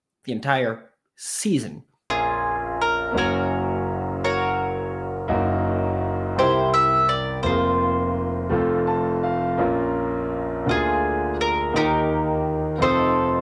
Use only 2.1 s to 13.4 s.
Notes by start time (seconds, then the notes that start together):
Already playing: A#1 A#2 A#3 C#4 F4 A#4
2.10 C#4 F4 G#4
2.82 A#4
3.11 F#1 F#2 A#3 C#4
3.16 C#4 F#4 A#4
4.24 F#4 A#4 C#5
5.28 F#1 F#2 A#3 D#4 F#4 A#4
6.36 C2 C3 C4 D#4 E4 G4 A#4 C5
6.43 E4
6.74 E5
7.09 D5
7.43 F1 F2 A#3 C4 F4 G#4 C5
7.52 A#4
8.49 F1 F2 A3 C4 F4 A4
8.87 A5
9.23 F5
9.58 A#1 A#2 A#3 C#4 F4 A#4
10.65 D2 D3 A#3 D4 F4 F#4
10.69 F4 G#4
10.74 G#4
11.41 A#4
11.73 D#2 D#3 A#3 D#4 F4 G4 A#4
11.77 G4 A#4
12.78 F1 F2 C4 D#4 F4 A4
12.82 D#4 A4 C5